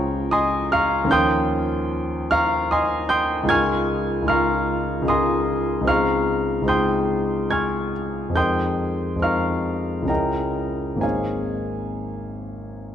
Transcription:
Already playing: C#2 G#3 C#4 F4 C5 C#5 G5 A#5 C#6
0.31 D#5 G#5 C6 D#6
0.72 F5 A#5 C#6 F6
1.04 D#2 F3 C#4
1.10 F4 A#4 G5 C6 D#6 G6
2.31 F5 A#5 C#6 F6
2.71 D#5 G#5 C6 D#6
3.09 G5 C6 D#6 G6
3.43 C#2 G#3 D#4
3.48 F4 A#4 G#5 C#6 F6 G#6
4.22 C#2 G#3 D#4
4.26 F4 A#4 F5 A#5 C#6 F6
5.02 C#2 G#3 D#4
5.06 F4 A#4 D#5 G#5 C6 D#6
5.81 C#2 G#3 C4
5.86 D#4 G#4 F5 A#5 C#6 F6
6.62 C#2 G#3 C4
6.67 D#4 G#4 G5 C6 D#6 G6
7.51 G#5 C#6 F6 G#6
8.29 F2 G#3 C4
8.34 D#4 A#4 G5 C6 D#6 G6
9.16 F2 G#3 C4
9.21 D#4 A#4 F5 A#5 C#6 F6
10.02 C#2 G#3 C#4
10.07 E4 G#4 A#4 D#5 G5 A#5
10.96 G#1 A#3 C4
11.00 D#4 G#4 C#5 F5 G#5

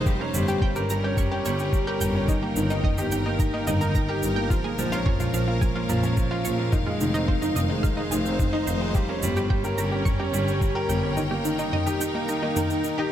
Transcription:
Already playing: D#4 C5 F5
0.06 G3 G4, kick, shaker
0.20 C#4 A#4
0.34 G1 G3, mid tom, shaker
0.48 G4, shaker
0.62 G3 G5, kick
0.76 G1 C#4 G4 A#4, shaker
0.90 G1 G3 A#4 A#5, shaker
1.04 C#4 G4 G5
1.17 G3 C#6, kick, mid tom, shaker
1.32 C#4 G4
1.45 G1 G3 C#5, shaker
1.59 G4, shaker
1.73 G3, kick, shaker
1.87 G4 A#4
2.01 G1 G3 G5, mid tom, shaker
2.15 C#4
2.28 D#3 D#4, kick, shaker
2.43 A#3 G4
2.56 G1 D#3, shaker
2.70 D#4, shaker
2.84 D#3 D#5, kick, mid tom
2.97 G1 D#4 G4, shaker
3.11 G1 D#3 G5, shaker
3.26 A#3 D#4
3.39 D#3 A#5, kick, shaker
3.54 A#3 D#4
3.67 G1 D#3 D#4, mid tom, shaker
3.81 D#4 A#4, shaker
3.95 D#3 A#5, kick, shaker
4.09 G4 A#4
4.23 G1 D#3, shaker
4.36 A#3 G5
4.50 F3 G#3 F4, kick, shaker
4.64 A#3 G#4
4.78 A#1 F3 F5, shaker
4.92 C#4 F4, shaker
5.06 F3 C#5, kick, mid tom
5.20 A#1 C#4 F4, shaker
5.34 A#1 F3 F5, shaker
5.48 A#3 F4
5.61 F3 G#5, kick, shaker
5.75 A#3 F4
5.89 A#1 F3 A#4, mid tom, shaker
6.03 C#4, shaker
6.17 F3, kick, shaker
6.31 F4
6.45 A#1 F3 C#5, shaker
6.59 A#3
6.72 D#3 D#4, kick, mid tom, shaker
6.87 G#3 F4
7.01 F1 D#3, shaker
7.14 C4 D#4, shaker
7.19 D#4
7.28 D#3 C5, kick
7.42 F1 D#4, shaker
7.56 F1 D#3 D#5, mid tom, shaker
7.68 G#3 D#4 C5
7.83 D#3 F5, kick, shaker
7.97 G#3 D#4
8.11 F1 D#3 G#4, shaker
8.26 C4, shaker
8.39 D#3, kick, mid tom, shaker
8.53 D#4
8.67 F1 D#3 C5, shaker
8.81 G#3
8.95 G3 G4, kick, shaker
9.09 C#4 A#4
9.23 G1 G3, mid tom, shaker
9.37 C#4 G4, shaker
9.50 G3 G5, kick
9.56 G5
9.64 G1 G4 A#4, shaker
9.78 G1 G3 A#5, shaker
9.83 A#4
9.92 C#4 G4
10.05 G3 C#6, kick, mid tom, shaker
10.20 C#4 G4
10.33 G1 G3 C#5, shaker
10.47 G4, shaker
10.61 G3, kick, shaker
10.75 G4 A#4
10.89 G1 G3 G5, mid tom, shaker
11.03 C#4
11.17 D#3 D#4, shaker
11.31 A#3 D#4 G4
11.45 D#3, shaker
11.58 D#4, shaker
11.72 D#3 D#5, mid tom
11.86 D#4 G4, shaker
12.00 D#3 G5, shaker
12.14 A#3 D#4
12.28 D#3 A#5, shaker
12.42 A#3 D#4
12.56 D#3 A#4, mid tom, shaker
12.70 D#4, shaker
12.84 D#3, shaker
12.98 D#4 G4

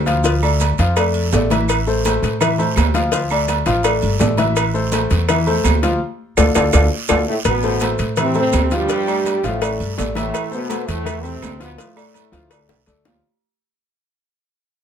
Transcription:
Already playing: D2
0.06 F3 F4 F5, cowbell, high conga, short guiro, maracas
0.24 F3 F4 F5, cowbell, low agogo, long guiro, maracas
0.42 A3 A4 D5, high conga, low agogo, claves, maracas
0.60 cowbell, high conga, low timbale, low agogo, short guiro, maracas
0.78 F2 F3 F4 F5, cowbell, high conga, short guiro, maracas
0.96 A3 A4 D5, cowbell, high conga, low agogo, long guiro, claves, maracas
1.14 high conga, low agogo, maracas
1.32 A1 A3 A4 D5, cowbell, low timbale, short guiro, maracas
1.50 E3 E4 E5, cowbell, high conga, low agogo, short guiro, maracas
1.69 cowbell, low agogo, long guiro, claves, maracas
1.87 A3 A4 C5, high conga, maracas
2.05 A3 A4 C5, cowbell, high conga, low timbale, low agogo, short guiro, maracas
2.22 A2, cowbell, high conga, short guiro, maracas
2.41 E3 E4 E5, cowbell, high conga, low conga, low agogo, long guiro, claves, maracas
2.58 A3 A4 C5, high conga, low conga, low agogo, maracas
2.76 D2, cowbell, high conga, low timbale, low agogo, short guiro, claves, maracas
2.94 F3 F4 F5, cowbell, high conga, short guiro, maracas
3.12 F3 F4 F5, cowbell, low agogo, long guiro, maracas
3.29 A3 A4 D5, high conga, low agogo, claves, maracas
3.48 cowbell, high conga, low timbale, low agogo, short guiro, maracas
3.66 A1 F3 F4 F5, cowbell, high conga, short guiro, maracas
3.83 A3 A4 D5, cowbell, high conga, low agogo, long guiro, claves, maracas
4.02 G1, high conga, low agogo, maracas
4.19 A1 A3 A4 D5, cowbell, high conga, low timbale, short guiro, maracas
4.37 E3 E4 E5, cowbell, high conga, low agogo, short guiro, maracas
4.56 cowbell, low agogo, long guiro, claves, maracas
4.74 A3 A4 C5, high conga, maracas
4.92 A3 A4 C5, cowbell, high conga, low timbale, low agogo, short guiro, maracas
5.10 E2, cowbell, high conga, short guiro, maracas
5.28 E3 E4 E5, cowbell, high conga, low conga, low agogo, long guiro, claves, maracas
5.47 A3 A4 C5, high conga, low conga, low agogo, maracas
5.64 D2, cowbell, high conga, low timbale, low agogo, short guiro, claves, maracas
5.83 F3 F4 F5, cowbell, high conga, short guiro, maracas
6.37 D2 F4 A4 D5, cowbell, high conga, high timbale, long guiro, claves, maracas
6.55 D2 F4 A4 D5, cowbell, high conga, high timbale, long guiro, claves, maracas
6.73 D2 F4 A4 D5, cowbell, high conga, high timbale, long guiro, claves, maracas
7.08 D2 F4 A4 D5, cowbell, high conga, high timbale, long guiro, claves, maracas
7.28 A2 A3
7.44 A1 B2 B3, cowbell, high conga, low agogo, long guiro, claves, maracas
7.63 A3 A4 C5, high conga, maracas
7.80 A3 A4 C5, cowbell, high conga, low timbale, low agogo, short guiro, maracas
7.98 A2, cowbell, high conga, short guiro, maracas
8.16 E3 C4 E4 E5, cowbell, high conga, low conga, low agogo, long guiro, claves, maracas
8.21 C3
8.34 A3 C4 A4 C5, high conga, low conga, low agogo, maracas
8.39 C3
8.52 D2, cowbell, high conga, low timbale, low agogo, short guiro, claves, maracas
8.71 G2 F3 G3 F4 F5, cowbell, high conga, short guiro, maracas
8.89 F3 F4 F5, cowbell, high conga, low agogo, long guiro, maracas
9.07 A3 A4 D5, high conga, low agogo, claves, maracas
9.25 cowbell, high conga, low timbale, low agogo, short guiro, maracas
9.43 A1 A2 F3 A3 F4 F5, cowbell, high conga, short guiro, maracas
9.61 A3 A4 D5, cowbell, high conga, low agogo, long guiro, claves, maracas
9.80 G1, high conga, low agogo, maracas
9.98 A1 A3 A4 D5, cowbell, high conga, low timbale, short guiro, maracas
10.15 A2 E3 A3 E4 E5, cowbell, high conga, low agogo, short guiro, maracas
10.34 cowbell, high conga, low agogo, long guiro, claves, maracas
10.51 B2 A3 B3 A4 C5, high conga, maracas
10.69 A3 A4 C5, cowbell, high conga, low timbale, low agogo, short guiro, maracas
10.87 E2 A2 A3, cowbell, high conga, short guiro, maracas
11.05 E3 E4 E5, cowbell, high conga, low conga, low agogo, long guiro, claves, maracas
11.22 C3 A3 C4 A4 C5, high conga, low conga, low agogo, maracas
11.42 D2, cowbell, high conga, low timbale, low agogo, short guiro, claves, maracas
11.60 B2 F3 B3 F4 F5, cowbell, high conga, short guiro, maracas
11.78 A2 F3 A3 F4 F5, cowbell, high conga, low agogo, long guiro, maracas
11.96 A3 A4 D5, high conga, low agogo, claves, maracas
12.14 cowbell, high conga, low timbale, low agogo, short guiro, maracas
12.32 D2 F3 F4 F5, cowbell, high conga, short guiro, maracas
12.50 A3 A4 D5, cowbell, high conga, low agogo, long guiro, claves, maracas
12.69 C2, high bongo, high conga, high timbale, low agogo, maracas
12.86 D2 A3 A4 D5, cowbell, high conga, short guiro, maracas
13.05 F3 F4 F5, cowbell, low bongo, high conga, low timbale, low agogo, short guiro

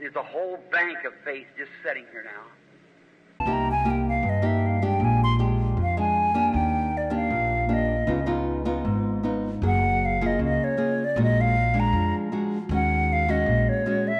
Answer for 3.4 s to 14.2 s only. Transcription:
Already playing: A5
3.46 C2 C3 A#3 D#4 G4
3.53 A#5
3.71 G#5
3.85 A#3 D#4 G4
3.91 G5
4.09 F5
4.23 G2
4.29 D#5
4.42 A#3 D#4 G4
4.46 E5
4.66 F5
4.82 G#3 D4 G4 G5
5.00 A#1 A#2
5.04 G#5
5.24 C6
5.39 G#3 D4 G4
5.77 F2
5.83 F5
5.97 G#3 D4 G#5
6.34 A#3 D4 G4
6.53 D#2 D#3 G5
6.97 D5
7.10 A#3 D4 G4
7.17 F5
7.30 A#1 A#2
7.69 A#3 D4 G4
7.73 D#5
8.07 C#2 C#3 B3 D#4 F4
8.26 B3 D#4 F4
8.65 B3 D#4 F4
8.85 G#1 G#2
9.23 B3 D#4 F4
9.62 F#1 F#3 A#3 G#4
9.67 F#5
10.05 F5
10.21 A#3 F4 G#4
10.26 D#5
10.39 C#2 C#3
10.44 D#5
10.64 C#5
10.77 A#3 F4 G#4
11.04 D5
11.16 A#1 A#2 G#3 D4 F#4
11.23 D#5
11.41 F5
11.74 G#3 D4
11.80 A#5
11.93 F2 F3
12.32 G#3 D4 F#4
12.69 D#2 D#3 G#3 C#4 F#4
12.75 F#5
13.13 F5
13.28 G#3 C#4 F#4 D#5
13.46 A#1 A#2
13.69 C#5
13.86 G#3 C#4 F#4
14.08 E5

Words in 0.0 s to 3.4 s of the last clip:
Is a whole bank of faith just sitting here now.